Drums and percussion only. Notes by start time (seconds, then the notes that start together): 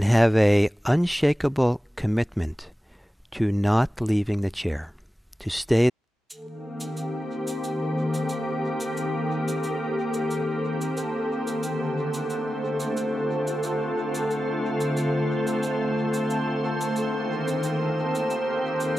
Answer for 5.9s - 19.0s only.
6.30 cabasa
6.80 cabasa
6.97 cabasa
7.47 cabasa
7.64 cabasa
8.14 cabasa
8.29 cabasa
8.80 cabasa
8.97 cabasa
9.48 cabasa
9.64 cabasa
10.14 cabasa
10.31 cabasa
10.81 cabasa
10.97 cabasa
11.47 cabasa
11.63 cabasa
12.14 cabasa
12.30 cabasa
12.80 cabasa
12.97 cabasa
13.47 cabasa
13.63 cabasa
14.15 cabasa
14.31 cabasa
14.80 cabasa
14.97 cabasa
15.47 cabasa
15.63 cabasa
16.14 cabasa
16.30 cabasa
16.81 cabasa
16.96 cabasa
17.48 cabasa
17.63 cabasa
18.15 cabasa
18.30 cabasa
18.80 cabasa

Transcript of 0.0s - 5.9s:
have a unshakable commitment to not leaving the chair to stay